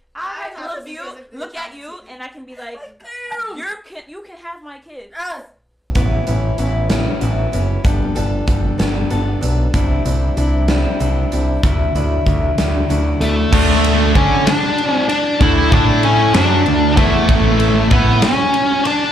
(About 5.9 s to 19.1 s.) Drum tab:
CC |------|------|------|------|
RD |------|------|------|------|
HH |xxxxxx|xxxxxx|xxxxxx|xxxxxx|
SD |---o--|---o--|---o--|---o--|
BD |o-----|o-o---|o-----|o-o---|

CC |x-----|------|------|
RD |-xxxxx|xxxxxx|xxxxxx|
HH |------|------|------|
SD |---o--|---o--|---o--|
BD |o-o---|oo---o|o-o---|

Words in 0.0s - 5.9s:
I, I have have to to look be you, look at you, and I can be like, you're can you can have my kids, Yes.